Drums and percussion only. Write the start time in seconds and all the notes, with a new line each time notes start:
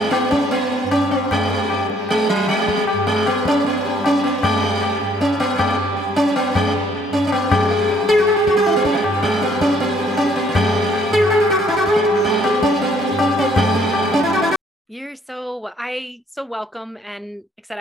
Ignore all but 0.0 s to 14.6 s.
0.13 tabla na
0.32 tabla ke
0.52 tabla te
0.72 tabla te
0.91 tabla na
1.12 tabla na
1.31 tabla na, tabla ge
1.50 tabla te
1.70 tabla na
1.90 tabla te
2.09 tabla na
2.29 tabla te
2.48 tabla na
2.68 tabla ke
2.78 tabla te
2.87 tabla na
3.07 tabla te
3.26 tabla na
3.45 tabla ke
3.65 tabla te
3.85 tabla te
4.04 tabla na
4.23 tabla na
4.43 tabla na, tabla ge
4.63 tabla te
4.82 tabla na
5.01 tabla te
5.21 tabla te
5.40 tabla na
5.59 tabla na, tabla ge
6.17 tabla te
6.36 tabla na
6.55 tabla na, tabla ge
7.13 tabla te
7.32 tabla na
7.51 tabla na, tabla ge
7.71 tabla te
7.90 tabla na
8.09 tabla ke
8.19 tabla te
8.29 tabla na
8.47 tabla ke
8.57 tabla te
8.67 tabla na
8.85 tabla ke
8.95 tabla te
9.04 tabla na
9.23 tabla ke
9.33 tabla te
9.42 tabla te
9.52 tabla te
9.61 tabla ke
9.71 tabla te
9.80 tabla te
9.99 tabla te
10.18 tabla na
10.37 tabla na
10.55 tabla na, tabla ge
10.74 tabla te
10.93 tabla na
11.12 tabla te
11.31 tabla na
11.50 tabla te
11.69 tabla na
11.87 tabla ke
11.97 tabla te
12.06 tabla na
12.25 tabla ke
12.34 tabla te
12.44 tabla na
12.63 tabla ke
12.82 tabla te
13.00 tabla te
13.19 tabla na
13.38 tabla na
13.56 tabla na, tabla ge
13.75 tabla te
13.93 tabla na
14.12 tabla te
14.30 tabla na
14.49 tabla te